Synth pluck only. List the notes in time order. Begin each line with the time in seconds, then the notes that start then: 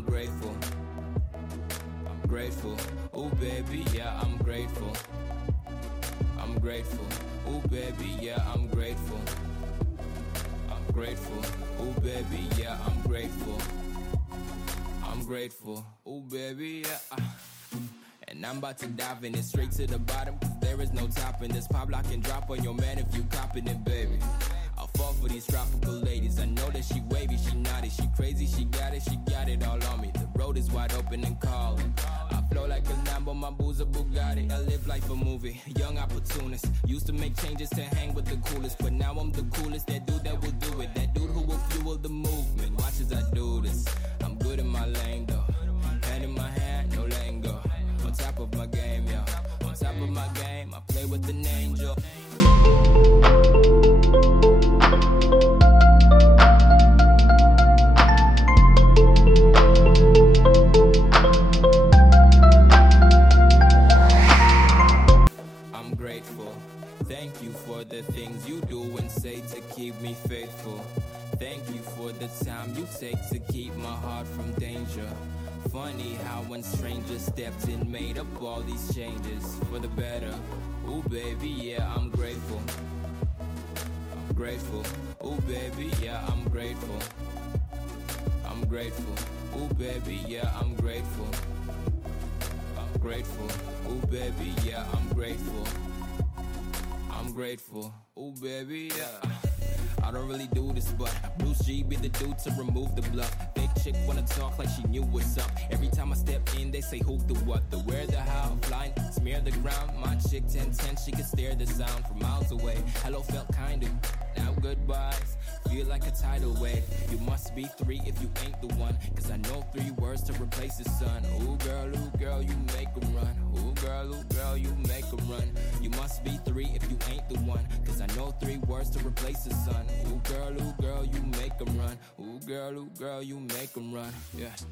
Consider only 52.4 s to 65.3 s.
52.45 C5
52.65 A4
52.95 A4
53.24 C5
53.54 A4
53.83 A4
54.14 C5
54.43 A4
54.93 C5
55.32 C5
55.61 F5
55.81 F5
56.11 D5
56.40 F5
56.70 F5
56.99 F5
57.29 F5
57.58 F5
58.08 A5
58.48 C6
58.77 C5
58.96 A4
59.27 A4
59.56 C5
59.86 A4
60.15 A4
60.45 C5
60.74 A4
61.24 C5
61.64 C5
61.92 G5
62.12 F5
62.43 E5
62.71 G5
63.02 F5
63.31 F5
63.61 G5
63.90 F5
64.40 A#5
64.79 C6
65.08 C5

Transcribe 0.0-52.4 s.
grateful. I'm grateful. Ooh, baby, yeah, I'm grateful. I'm grateful. Oh baby, yeah, I'm grateful. Grateful. Oh baby, yeah, I'm grateful. I'm grateful. Oh baby, yeah. Uh. And I'm about to dive in it straight to the bottom. There is no topping this. Pop lock and drop on your man if you copping it, baby. I'll fall for these tropical ladies. I know that she wavy, she naughty, she crazy, she got it, she got it all on me. The road is wide open and calling. Flow like a Lambo, my boo's a Bugatti. I live like a movie, young opportunist. Used to make changes to hang with the coolest, but now I'm the coolest. That dude that will do it, that dude who will fuel the movement. Watch as I do this. I'm good in my lane though. Hand in my hand, no letting go. On top of my game, yo. On top of my game, I play with an angel.